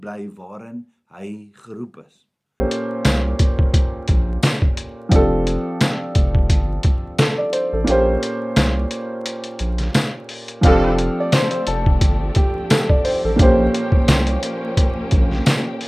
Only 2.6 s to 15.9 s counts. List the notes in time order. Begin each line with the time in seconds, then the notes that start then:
Already playing: A#2 A#3 C#4 G4 A4 C5
2.71 closed hi-hat
3.05 C2, snare, closed hi-hat, tambourine
3.39 kick, closed hi-hat
3.59 kick
3.74 kick, closed hi-hat
4.08 A#1, kick, closed hi-hat
4.43 snare, closed hi-hat, tambourine
4.62 kick
4.77 closed hi-hat
5.09 F1 F3 C4 D4, kick, closed hi-hat
5.14 G4 A4
5.47 closed hi-hat
5.81 snare, closed hi-hat, tambourine
6.15 F1, kick, closed hi-hat
6.35 kick
6.49 G1, kick, closed hi-hat
6.83 kick, closed hi-hat
7.19 A4, snare, closed hi-hat, tambourine
7.38 D5
7.52 C5, closed hi-hat
7.73 A1 A4
7.84 A#1 A#2 A#3 C#4, closed hi-hat
7.89 G4 C5
8.23 closed hi-hat
8.56 C2, snare, closed hi-hat, tambourine
8.91 closed hi-hat
9.26 closed hi-hat
9.44 closed hi-hat
9.59 A#1, closed hi-hat
9.78 snare, closed hi-hat
9.94 snare, closed hi-hat, tambourine
10.29 open hi-hat
10.48 closed hi-hat
10.61 F1 D3 F3 A3 C4 D4 G4 A4 F5, kick, closed hi-hat
10.66 G4 A4
10.98 closed hi-hat
11.20 D5
11.32 C5, snare, closed hi-hat, tambourine
11.51 C5, closed hi-hat
11.67 F1 A4, closed hi-hat
11.86 kick
12.01 G1, kick, closed hi-hat
12.35 G4, kick, closed hi-hat
12.70 A4, snare, closed hi-hat, tambourine
12.89 D5, kick
13.04 C5, open hi-hat
13.24 A1 A4
13.36 A#1 A#2 A#3 C#4, kick, closed hi-hat
13.41 G4 C5
13.74 closed hi-hat
13.92 kick
14.08 C2, snare, closed hi-hat, tambourine
14.27 closed hi-hat
14.43 closed hi-hat
14.77 kick, closed hi-hat
15.11 A#1, kick, closed hi-hat
15.31 snare
15.46 snare, closed hi-hat, tambourine
15.81 open hi-hat